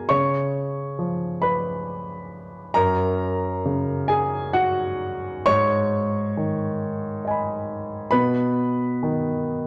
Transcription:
Already playing: F#3 G#4 A#4 G#5 A#5
0.09 C#3 C#5 C#6
0.99 F3
1.42 B4 B5
2.74 F#2 A#4 A#5
3.65 C#3
4.08 G#4 G#5
4.53 F#4 F#5
5.46 G#2 C#5 C#6
6.37 D#3
7.25 D#5 G#5
7.31 B5
8.11 B2 B4 B5
9.03 D#3

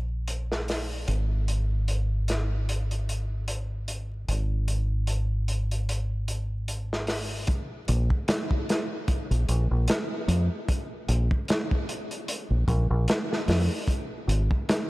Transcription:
Already playing: A#1
0.28 closed hi-hat
0.52 snare
0.68 snare, open hi-hat
1.08 G#1, closed hi-hat
1.48 closed hi-hat
1.88 closed hi-hat
2.28 snare, closed hi-hat
2.69 closed hi-hat
2.91 closed hi-hat
3.09 closed hi-hat
3.48 closed hi-hat
3.88 closed hi-hat
4.28 G#1, closed hi-hat
4.68 closed hi-hat
5.07 closed hi-hat
5.48 closed hi-hat
5.71 closed hi-hat
5.89 closed hi-hat
6.28 closed hi-hat
6.68 closed hi-hat
6.93 snare
7.07 snare, open hi-hat
7.47 kick, closed hi-hat
7.88 A#1, closed hi-hat
8.10 kick
8.28 snare, closed hi-hat
8.51 kick
8.69 snare, closed hi-hat
9.08 kick, closed hi-hat
9.31 A#1, closed hi-hat
9.49 A#1, closed hi-hat
9.71 A#1
9.88 snare, closed hi-hat
10.28 F2, closed hi-hat
10.68 kick, closed hi-hat
11.09 A#1, closed hi-hat
11.31 kick
11.48 snare, closed hi-hat
11.71 kick
11.89 closed hi-hat
12.11 closed hi-hat
12.28 closed hi-hat
12.50 A#1
12.68 A#1, kick, closed hi-hat
12.90 A#1
13.08 snare, closed hi-hat
13.33 snare
13.48 F2, snare, open hi-hat
13.88 kick, closed hi-hat
14.28 G#1, closed hi-hat
14.51 kick
14.69 snare, closed hi-hat

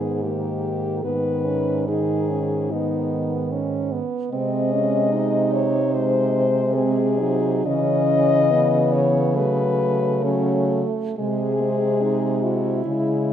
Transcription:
Already playing: G#2 D#3 B3 G#4
0.23 D#3 A#3 G4
1.04 G#2 D#3 B3 B4
1.45 C#4
1.88 D#3 D#4 G#4
2.31 C#4
2.71 D#3 B3 D#4
3.52 C#4
3.92 B3
4.31 C3 G#3 C4 D#5
4.72 C#4
5.12 D#4
5.54 C#5
5.94 G#3 C5
6.74 G#3 C4 G#4
7.19 F#3 D#4
7.66 C#3 E3 C#4 D#5
8.51 B3
8.93 C#5
9.36 F#3 A3 B4
10.24 F#3 C#4
11.17 C3 G#3 G#4
11.61 C4
12.03 D#4
12.43 E4 F#4
12.85 C#3 G#3 E4

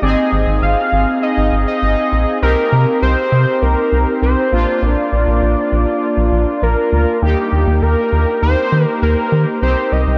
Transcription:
0.02 G#1 C4 D#4 G#4 D#5
0.32 G#1
0.47 G#1
0.62 G#1 F5
0.92 G#1
1.22 D#5
1.37 G#1
1.52 G#1
1.67 D#5
1.82 G#1
2.12 A#1
2.42 C2 C4 D#4 G4 A#4
2.72 C3
3.02 C2 C5
3.32 C3
3.62 C2 A#4
3.92 C2
4.22 C2 C5
4.52 A#1 A#3 D4 F4
4.82 A#1 D5
5.12 A#1
5.27 A#1
5.42 A#1
5.72 A#1
6.17 A#1
6.32 A#1
6.62 A#1 A#4
6.92 D2
7.22 D#2 A#3 D#4 G4
7.52 D#2
7.67 D#2
7.82 D#2 A#4
8.12 D#2
8.42 D#2 C5
8.72 D#3
8.85 A#4
9.02 D#2 A#4
9.32 D#3
9.62 C2 C4 D#4 G4 C5
9.92 C2 D#5
10.07 C2

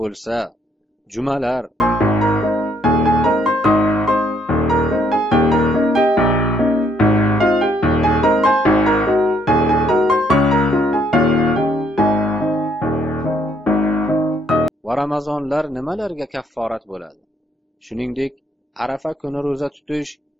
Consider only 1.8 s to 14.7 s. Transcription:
1.80 C5 G#5 C6
2.00 G#1 G#2
2.21 A#4 A#5
2.42 G#3 C4 D#4
2.84 D#1 D#2 G#4 G#5
3.06 G#4 G#5
3.24 G#3 C4 D#4 A#4 A#5
3.46 C5 C6
3.64 G#1 G#2 D#5 C6 D#6
4.07 G#3 C4 D#4 C5 C6
4.49 D#1 D#2
4.70 A#4 A#5
4.91 G#3 C4 D#4
5.12 G#4 G#5
5.31 D#1 D#2 G4 G5
5.52 A#4 A#5
5.74 A#3 C#4 D#4
5.95 G4 D#5 G5
6.17 A#1 A#2
6.59 A#3 C#4 D#4
6.99 G#1 G#2
7.40 G#3 C4 D#4 F4 F5
7.61 G4 G5
7.83 D#1 D#2
8.03 G#4 G#5
8.23 G#3 C4 D#4 A#4 A#5
8.44 C5 G#5 C6
8.65 G#1 G#2
8.86 A#4 A#5
9.06 G#3 D#4 F#4
9.47 D#1 D#2 G#4 G#5
9.69 G#4 G#5
9.89 G#3 D#4 F#4 A#4 A#5
10.10 C5 C6
10.30 C#2 C#3 C#5 C#6
10.51 A#4 A#5
10.72 G#3 C#4 F4
10.93 G#4 G#5
11.13 D#1 D#2 F4 C#5 F5
11.56 D#3 C#4 D#4 G4 G5
11.98 G#1 G#2 G#4 D#5 G#5
12.40 D#3 C4 D#4
12.82 D#1 D#2
13.24 D#3 C4 D#4
13.66 G#1 G#2
14.08 D#3 C4 D#4
14.49 D#1 D#2 D#5 D#6

